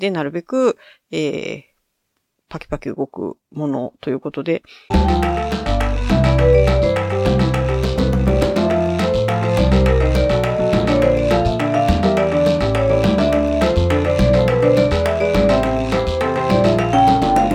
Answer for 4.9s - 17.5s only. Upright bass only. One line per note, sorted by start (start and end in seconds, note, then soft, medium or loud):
4.94 5.61 D2 medium
5.66 6.07 G1 medium
6.10 6.77 C2 medium
6.82 7.22 G2 medium
7.25 7.92 C2 medium
7.98 8.38 C2 medium
8.41 9.08 F2 medium
9.13 9.54 A2 medium
9.58 10.24 C2 medium
10.30 10.56 B1 medium
10.58 10.72 B1 medium
10.73 11.40 A#1 medium
11.45 11.85 A#2 medium
11.88 12.55 E2 medium
12.60 13.01 A1 medium
13.04 13.70 D2 medium
13.76 14.16 F2 medium
14.19 14.86 B1 medium
14.91 15.31 E2 medium
15.34 16.01 A1 medium
16.06 16.47 E2 medium
16.49 17.16 A#1 medium
17.21 17.48 G1 medium
17.51 17.54 B1 medium